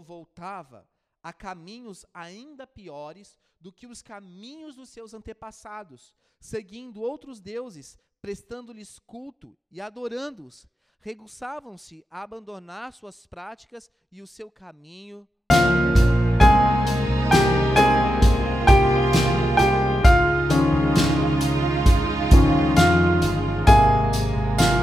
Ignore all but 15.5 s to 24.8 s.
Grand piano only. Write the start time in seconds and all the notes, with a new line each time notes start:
15.50 F4 F5
16.40 G#3 A#3 C4 G#4 G#5
17.31 G4 G5
17.76 G#3 A#3 C4 G#4 G#5
18.67 G4 G5
19.57 G4 G5
20.04 F4 F5
20.50 D#3 F3 C#4
22.33 D#3 F3 C#4
22.77 F4 F5
23.67 C3 G#3 A#3 G#4 G#5
24.58 F4 F5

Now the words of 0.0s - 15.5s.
voltava a caminhos ainda piores do que os caminhos dos seus antepassados, seguindo outros deuses, prestando-lhes culto e adorando-os. Reguçavam-se a abandonar suas práticas e o seu caminho